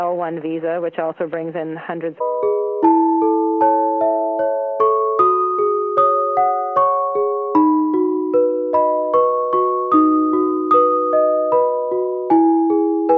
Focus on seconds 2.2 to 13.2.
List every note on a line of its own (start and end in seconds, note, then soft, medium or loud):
2.20 2.41 G#4 medium
2.20 2.83 B4 medium
2.20 2.83 D#5 medium
2.20 2.85 B5 medium
2.43 2.82 G#4 medium
2.83 4.40 E4 medium
2.83 3.60 A5 medium
3.22 4.78 A4 medium
3.61 4.38 C#5 medium
3.61 4.83 A5 medium
4.01 5.19 E5 medium
4.39 5.18 C#5 medium
4.80 5.19 A4 medium
4.80 5.17 C#6 medium
5.19 6.76 F#4 medium
5.19 5.97 D#6 medium
5.59 7.14 G#4 medium
5.97 6.75 C#5 medium
5.97 6.79 D#6 medium
6.37 7.55 F#5 medium
6.76 7.55 C#5 medium
6.76 7.58 C#6 medium
7.15 7.55 G#4 medium
7.55 9.14 D#4 medium
7.55 8.73 B5 medium
7.94 9.52 F#4 medium
8.34 9.12 B4 medium
8.73 10.33 D#5 medium
8.73 9.15 B5 medium
9.14 10.73 B4 medium
9.14 9.52 C#6 medium
9.53 10.32 F#4 medium
9.53 9.94 C#6 medium
9.92 11.52 D#4 medium
9.92 10.70 D#6 medium
10.33 11.90 F#4 medium
10.71 11.51 B4 medium
10.71 11.53 D#6 loud
11.13 12.31 D#5 medium
11.52 12.31 B4 medium
11.52 12.33 B5 medium
11.91 12.31 F#4 medium
12.30 13.18 E4 medium
12.30 13.08 G#5 medium
12.70 13.18 G#4 medium
13.09 13.18 B4 medium
13.09 13.18 G#5 medium